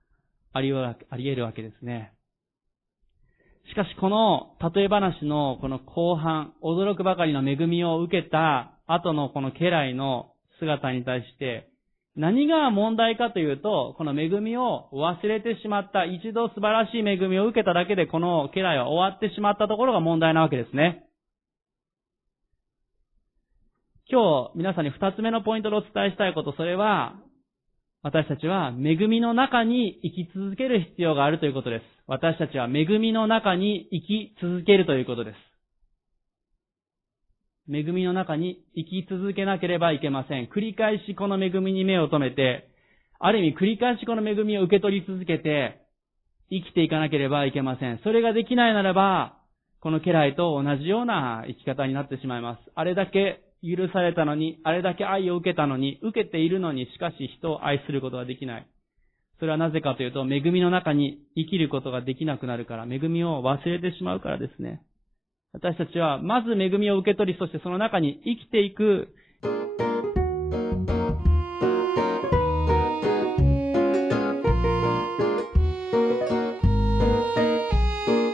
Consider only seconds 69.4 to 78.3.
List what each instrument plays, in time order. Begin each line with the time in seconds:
69.43 steel-string acoustic guitar G#3 A#3 D4 F4, hollow-body jazz guitar G#4
69.79 steel-string acoustic guitar G#3 A#3 D4 F4, hollow-body jazz guitar A#4
70.04 hollow-body jazz guitar G#4
70.16 upright bass D#2, hollow-body jazz guitar F#4
70.51 steel-string acoustic guitar F#3 A#3 C#4 D#4
70.72 upright bass F#2
70.88 upright bass F2, steel-string acoustic guitar F#3 A#3 C#4 D#4
71.09 upright bass D#2
71.22 upright bass D#2, violin F4
71.61 steel-string acoustic guitar F#3 A#3 C#4 D#4, hollow-body jazz guitar F#4
71.96 steel-string acoustic guitar F#3 A#3 C#4 D#4, hollow-body jazz guitar A#4
72.24 hollow-body jazz guitar C#5
72.32 upright bass D#2, violin D#4, hollow-body jazz guitar B4
72.67 steel-string acoustic guitar G#3 B3 D#4 F#4, hollow-body jazz guitar A#4
73.02 steel-string acoustic guitar G#3 B3 D#4 F#4, hollow-body jazz guitar G#4
73.22 hollow-body jazz guitar F#4
73.38 upright bass C#2, violin C#4
73.74 steel-string acoustic guitar G#3 B3 C#4 F4, hollow-body jazz guitar F4
73.94 hollow-body jazz guitar F#4
74.10 steel-string acoustic guitar G#3 B3 C#4 F4, hollow-body jazz guitar G#4
74.44 upright bass A#1, violin F4, hollow-body jazz guitar A#4
74.64 hollow-body jazz guitar A#4
74.83 steel-string acoustic guitar G#3 A#3 D4 F4, hollow-body jazz guitar A#4
75.19 steel-string acoustic guitar G#3 A#3 D4 F4, hollow-body jazz guitar G#4
75.38 hollow-body jazz guitar A#4
75.55 upright bass D#2, violin F#4
75.93 steel-string acoustic guitar A#3 C#4 D#4 F#4, hollow-body jazz guitar A#4
76.10 hollow-body jazz guitar B4
76.21 hollow-body jazz guitar D#5
76.26 steel-string acoustic guitar A#3 C#4, hollow-body jazz guitar C#5
76.31 steel-string acoustic guitar D#4 F#4
76.62 upright bass G#1, violin A#4
77.00 steel-string acoustic guitar A#3 B3 D#4 G#4, hollow-body jazz guitar B4
77.36 steel-string acoustic guitar A#3 B3 D#4 G#4, hollow-body jazz guitar D#5
77.70 upright bass A#1, violin G#4
78.07 steel-string acoustic guitar A#3 D4 F4 G#4, hollow-body jazz guitar G#4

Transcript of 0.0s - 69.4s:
あり得るわけですね。しかしこの例え話のこの後半、驚くばかりの恵みを受けた後のこの家来の姿に対して、何が問題かというと、この恵みを忘れてしまった、一度素晴らしい恵みを受けただけでこの家来は終わってしまったところが問題なわけですね。今日皆さんに二つ目のポイントでお伝えしたいこと、それは、私たちは恵みの中に生き続ける必要があるということです。私たちは恵みの中に生き続けるということです。恵みの中に生き続けなければいけません。繰り返しこの恵みに目を留めて、ある意味繰り返しこの恵みを受け取り続けて、生きていかなければいけません。それができないならば、この家来と同じような生き方になってしまいます。あれだけ許されたのに、あれだけ愛を受けたのに、受けているのに、しかし人を愛することができない。それはなぜかというと、恵みの中に生きることができなくなるから、恵みを忘れてしまうからですね。私たちは、まず恵みを受け取り、そしてその中に生きていく